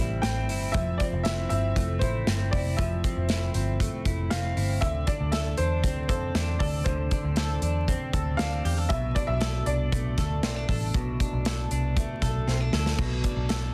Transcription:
Already playing: A1 A2 G3 C4
0.00 E4
0.22 A1 C4 G5, snare, closed hi-hat
0.49 G1 E4, open hi-hat
0.72 F1 F3 E5, kick, closed hi-hat
0.98 C4 D5, kick, closed hi-hat
1.13 F1
1.23 E4 E5, snare, closed hi-hat
1.49 G1 C4 E5, closed hi-hat
1.76 F1 A3, kick, closed hi-hat
1.99 A1 E4 C5, kick, closed hi-hat
2.27 G1 C4, snare, closed hi-hat
2.51 F1 E4 D5, kick, open hi-hat
2.77 F1 F3 E5, kick, closed hi-hat
3.04 C4, kick, closed hi-hat
3.17 F1
3.29 E4, snare, closed hi-hat
3.54 G1 C4, closed hi-hat
3.80 A3, kick, closed hi-hat
4.05 F1 E4, kick, closed hi-hat
4.30 F1 C4 F5, snare, closed hi-hat
4.57 G1 E4, open hi-hat
4.81 D2 D3 E5, kick, closed hi-hat
5.07 D4 D5, kick, closed hi-hat
5.21 D2
5.32 A4 E5, snare, closed hi-hat
5.58 E2 D4 C5, closed hi-hat
5.83 D2 C4, kick, closed hi-hat
6.09 F2 A4 C5, kick, closed hi-hat
6.35 E2 D4, snare, closed hi-hat
6.59 D2 A4 D5, kick, open hi-hat
6.84 D2 D3 C5, kick, closed hi-hat
7.11 D4, kick, closed hi-hat
7.24 D2
7.36 A4, snare, closed hi-hat
7.62 E2 D4, closed hi-hat
7.88 C4, kick, closed hi-hat
8.13 D2 A4, kick, closed hi-hat
8.37 D2 D4 F5, snare, closed hi-hat
8.65 E2 G4, open hi-hat
8.78 A4
8.89 B1 B2 E5, kick, closed hi-hat
9.15 D4 D5, kick, closed hi-hat
9.27 B1 E5
9.41 A4, snare, closed hi-hat
9.66 C2 D4 D5, closed hi-hat
9.92 B1 A3, kick, closed hi-hat
10.18 D2 A4, kick, snare, closed hi-hat
10.43 B1 C4, snare, closed hi-hat
10.56 D4
10.69 A1 A4, kick, open hi-hat
10.94 B1 B2, kick, closed hi-hat
11.20 D4, kick, closed hi-hat
11.33 B1
11.45 A4, snare, closed hi-hat
11.71 C2 D4, closed hi-hat
11.97 A3, kick, closed hi-hat
12.22 B1 A4, kick, snare, closed hi-hat
12.47 B1 C4, snare
12.61 D4
12.72 D2 A4, snare
12.86 snare
12.99 B1 B2, kick, crash
13.24 D4, kick, closed hi-hat
13.37 B1
13.49 A4, snare, closed hi-hat

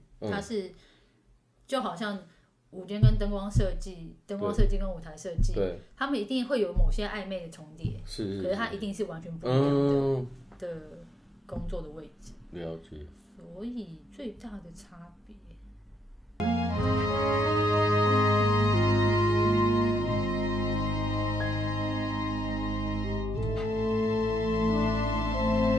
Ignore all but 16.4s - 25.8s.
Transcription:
Already playing: F2 F5 G#5
16.45 A#3
16.76 G#1 G#2 C4 G#4 D#5 A#5 C6
17.11 C#4
17.45 D#4
18.11 C4
18.43 A#3
18.74 C4 F4
19.09 G#3
19.42 A#3
20.07 G#1 G#2 C4 F4 D#5 A#5 C6
20.75 D#4
21.40 G#6
23.04 G4
23.37 A1 A2 A4 E5 A5 C6
24.70 D4
25.34 C4 C5

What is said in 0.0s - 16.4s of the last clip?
他是就好像舞监跟灯光设计、灯光设计跟舞台设计，他们一定会有某些暧昧的重叠，是，可是他一定是完全不一样的。的工作的位置，了解。所以最大的差别，